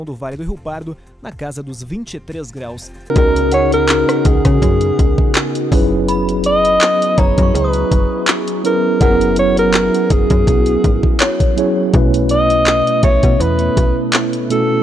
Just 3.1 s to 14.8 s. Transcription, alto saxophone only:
X:1
M:4/4
L:1/16
Q:"Swing 16ths" 1/4=82
K:Gblyd
V:1 name="Alto saxophone"
B2 d B3 A8 z2 | z2 e4 d2 _c4 z2 B2 | B2 d B3 A8 z2 | z2 e4 ^c2 =B4 z2 =A2 |]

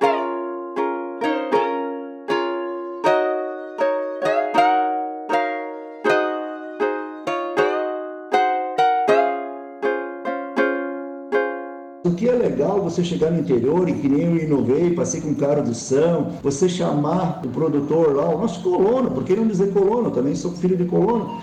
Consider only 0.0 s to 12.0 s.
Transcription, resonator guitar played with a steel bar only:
X:1
M:4/4
L:1/8
Q:"Swing" 1/4=80
K:Db
V:1 name="Resonator guitar played with a steel bar"
[Fd]3 [Ec] [DB]2 [Fd]2 | [Ge]3 [Af] [Bg]2 [Bf]2 | [Ge]3 [Fd] [Ge]2 [cg] [Bg] | [Af]6 z2 |]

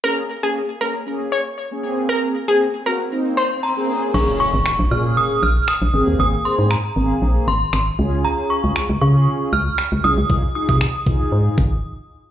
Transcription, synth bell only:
X:1
M:4/4
L:1/16
Q:1/4=117
K:Bbm
V:1 name="Synth bell"
z16 | z8 z2 c'2 b4 | d'2 d'4 f'2 e'2 f'2 e'4 | e'2 c'2 b6 c'4 z2 |
b2 d'4 d'4 f'4 e'2- | e'2 e' e'8 z4 z |]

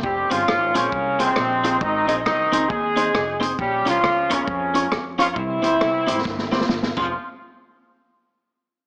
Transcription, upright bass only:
X:1
M:4/4
L:1/8
Q:"Swing" 1/4=135
K:Fm
V:1 name="Upright bass" clef=bass
F,,, G,,, A,,, B,,, C,,2 B,,,2 | A,,, B,,, C,, D,, E,,2 F,,,2 | B,,, C,, D,, =E,, F,,2 F,,2 | C,, D,, C,, A,,, G,,,2 G,,, F,,, |
z8 |]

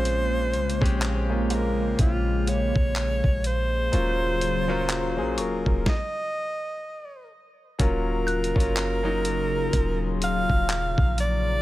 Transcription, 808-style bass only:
X:1
M:4/4
L:1/16
Q:"Swing 16ths" 1/4=62
K:Ebdor
V:1 name="808-style bass" clef=bass
B,,,2 C,, B,,,4- B,,, B,,,3 B,,,2 B,,,3 | E,,,4- E,,, B,,, E,,, E,,, z8 | E,,,3 G,,,4- G,,, E,,,3 E,,,2 B,,,3 |]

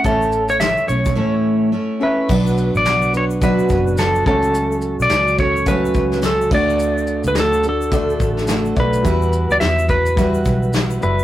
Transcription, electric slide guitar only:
X:1
M:4/4
L:1/16
Q:"Swing 16ths" 1/4=107
K:D
V:1 name="Electric slide guitar"
A3 c e2 c6 z2 B2- | B3 d3 c2 B4 A2 A2- | A3 d3 c2 B4 A2 d2- | d3 B A2 A8 B2- |
B3 d e2 B8 B2 |]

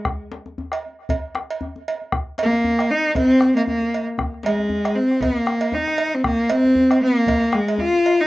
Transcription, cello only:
X:1
M:4/4
L:1/16
Q:"Swing 16ths" 1/4=116
K:Bbdor
V:1 name="Cello"
z16 | z2 B,4 E2 C3 B, B,3 z | z2 A,4 C2 B,4 E3 C | B,2 C4 B,4 A,2 F3 E |]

